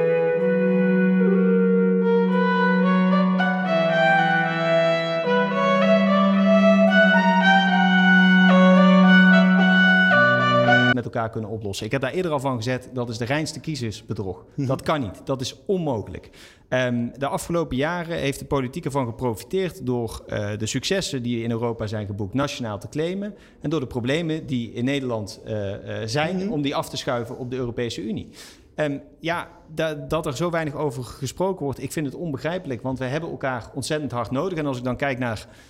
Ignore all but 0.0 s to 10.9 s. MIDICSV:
0, 0, Header, 1, 4, 480
1, 0, Start_track
1, 0, Tempo, 546448
1, 338, Time_signature, 6, 3, 24, 8
1, 2260, Tempo, 537634
1, 9720, End_track
2, 0, Start_track
2, 0, Title_t, "Recorder"
2, 0, Program_c, 0, 74
2, 0, Note_on_c, 0, 71, 84
2, 322, Note_off_c, 0, 71, 0
2, 350, Note_on_c, 0, 71, 85
2, 1058, Note_on_c, 0, 70, 64
2, 1071, Note_off_c, 0, 71, 0
2, 1117, Note_on_c, 0, 67, 53
2, 1130, Note_off_c, 0, 70, 0
2, 1185, Note_on_c, 0, 70, 68
2, 1198, Note_off_c, 0, 67, 0
2, 1785, Note_off_c, 0, 70, 0
2, 1790, Note_on_c, 0, 70, 75
2, 1843, Note_off_c, 0, 70, 0
2, 2038, Note_on_c, 0, 71, 86
2, 2502, Note_on_c, 0, 73, 77
2, 2516, Note_off_c, 0, 71, 0
2, 2743, Note_off_c, 0, 73, 0
2, 2752, Note_on_c, 0, 74, 83
2, 2806, Note_off_c, 0, 74, 0
2, 2994, Note_on_c, 0, 78, 87
2, 3222, Note_off_c, 0, 78, 0
2, 3227, Note_on_c, 0, 76, 82
2, 3467, Note_on_c, 0, 79, 85
2, 3480, Note_off_c, 0, 76, 0
2, 3696, Note_off_c, 0, 79, 0
2, 3701, Note_on_c, 0, 78, 76
2, 3927, Note_off_c, 0, 78, 0
2, 3933, Note_on_c, 0, 76, 83
2, 4647, Note_on_c, 0, 71, 87
2, 4661, Note_off_c, 0, 76, 0
2, 4897, Note_off_c, 0, 71, 0
2, 4910, Note_on_c, 0, 73, 82
2, 5139, Note_off_c, 0, 73, 0
2, 5144, Note_on_c, 0, 76, 78
2, 5381, Note_off_c, 0, 76, 0
2, 5386, Note_on_c, 0, 74, 81
2, 5614, Note_off_c, 0, 74, 0
2, 5620, Note_on_c, 0, 76, 96
2, 6092, Note_off_c, 0, 76, 0
2, 6096, Note_on_c, 0, 78, 89
2, 6151, Note_off_c, 0, 78, 0
2, 6335, Note_on_c, 0, 82, 95
2, 6578, Note_on_c, 0, 79, 84
2, 6591, Note_off_c, 0, 82, 0
2, 6808, Note_off_c, 0, 79, 0
2, 6813, Note_on_c, 0, 78, 94
2, 7522, Note_off_c, 0, 78, 0
2, 7554, Note_on_c, 0, 73, 98
2, 7774, Note_off_c, 0, 73, 0
2, 7779, Note_on_c, 0, 74, 86
2, 7833, Note_off_c, 0, 74, 0
2, 8020, Note_on_c, 0, 78, 84
2, 8255, Note_off_c, 0, 78, 0
2, 8267, Note_on_c, 0, 76, 83
2, 8498, Note_off_c, 0, 76, 0
2, 8503, Note_on_c, 0, 79, 89
2, 8545, Note_on_c, 0, 78, 97
2, 8554, Note_off_c, 0, 79, 0
2, 8806, Note_off_c, 0, 78, 0
2, 8992, Note_on_c, 0, 74, 93
2, 9209, Note_off_c, 0, 74, 0
2, 9231, Note_on_c, 0, 76, 83
2, 9275, Note_on_c, 0, 74, 90
2, 9284, Note_off_c, 0, 76, 0
2, 9469, Note_on_c, 0, 78, 90
2, 9482, Note_off_c, 0, 74, 0
2, 9720, Note_off_c, 0, 78, 0
2, 9720, End_track
3, 0, Start_track
3, 0, Title_t, "Viola"
3, 0, Program_c, 1, 41
3, 0, Note_on_c, 1, 68, 59
3, 351, Note_on_c, 1, 66, 61
3, 364, Note_off_c, 1, 68, 0
3, 1067, Note_off_c, 1, 66, 0
3, 1071, Note_on_c, 1, 66, 52
3, 1602, Note_off_c, 1, 66, 0
3, 1782, Note_on_c, 1, 70, 91
3, 2005, Note_off_c, 1, 70, 0
3, 2025, Note_on_c, 1, 71, 105
3, 2493, Note_off_c, 1, 71, 0
3, 2508, Note_on_c, 1, 73, 84
3, 2741, Note_off_c, 1, 73, 0
3, 2746, Note_on_c, 1, 74, 93
3, 2818, Note_off_c, 1, 74, 0
3, 2985, Note_on_c, 1, 78, 95
3, 3057, Note_off_c, 1, 78, 0
3, 3229, Note_on_c, 1, 76, 96
3, 3455, Note_off_c, 1, 76, 0
3, 3460, Note_on_c, 1, 79, 103
3, 3700, Note_on_c, 1, 78, 94
3, 3714, Note_off_c, 1, 79, 0
3, 3938, Note_off_c, 1, 78, 0
3, 3943, Note_on_c, 1, 76, 103
3, 4650, Note_off_c, 1, 76, 0
3, 4659, Note_on_c, 1, 71, 98
3, 4898, Note_off_c, 1, 71, 0
3, 4901, Note_on_c, 1, 73, 109
3, 5154, Note_on_c, 1, 76, 105
3, 5168, Note_off_c, 1, 73, 0
3, 5391, Note_off_c, 1, 76, 0
3, 5396, Note_on_c, 1, 74, 93
3, 5627, Note_off_c, 1, 74, 0
3, 5638, Note_on_c, 1, 76, 108
3, 6101, Note_off_c, 1, 76, 0
3, 6124, Note_on_c, 1, 78, 108
3, 6349, Note_off_c, 1, 78, 0
3, 6357, Note_on_c, 1, 82, 112
3, 6585, Note_off_c, 1, 82, 0
3, 6597, Note_on_c, 1, 79, 109
3, 6825, Note_off_c, 1, 79, 0
3, 6830, Note_on_c, 1, 78, 108
3, 7552, Note_on_c, 1, 73, 111
3, 7565, Note_off_c, 1, 78, 0
3, 7797, Note_on_c, 1, 74, 106
3, 7810, Note_off_c, 1, 73, 0
3, 8028, Note_off_c, 1, 74, 0
3, 8044, Note_on_c, 1, 78, 116
3, 8267, Note_off_c, 1, 78, 0
3, 8290, Note_on_c, 1, 76, 101
3, 8362, Note_off_c, 1, 76, 0
3, 8520, Note_on_c, 1, 78, 113
3, 9002, Note_on_c, 1, 74, 108
3, 9015, Note_off_c, 1, 78, 0
3, 9230, Note_off_c, 1, 74, 0
3, 9239, Note_on_c, 1, 74, 106
3, 9464, Note_off_c, 1, 74, 0
3, 9482, Note_on_c, 1, 78, 111
3, 9706, Note_off_c, 1, 78, 0
3, 9720, End_track
4, 0, Start_track
4, 0, Title_t, "Cello"
4, 0, Program_c, 2, 42
4, 0, Note_on_c, 2, 52, 68
4, 311, Note_off_c, 2, 52, 0
4, 340, Note_on_c, 2, 54, 65
4, 1583, Note_off_c, 2, 54, 0
4, 1785, Note_on_c, 2, 54, 75
4, 3188, Note_off_c, 2, 54, 0
4, 3226, Note_on_c, 2, 52, 79
4, 4637, Note_off_c, 2, 52, 0
4, 4671, Note_on_c, 2, 55, 76
4, 6104, Note_on_c, 2, 54, 85
4, 6118, Note_off_c, 2, 55, 0
4, 8981, Note_on_c, 2, 47, 89
4, 8995, Note_off_c, 2, 54, 0
4, 9720, Note_off_c, 2, 47, 0
4, 9720, End_track
0, 0, End_of_file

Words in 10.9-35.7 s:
met elkaar kunnen oplossen. Ik heb daar eerder al van gezet, dat is de reinste kiezersbedrog. Dat kan niet, dat is onmogelijk. Ehm, de afgelopen jaren heeft de politiek ervan geprofiteerd door eh, de successen die in Europa zijn geboekt nationaal te claimen en door de problemen die in Nederland eh, zijn om die af te schuiven op de Europese Unie. Um, ja, da dat er zo weinig over gesproken wordt, ik vind het onbegrijpelijk. Want we hebben elkaar ontzettend hard nodig. En als ik dan kijk naar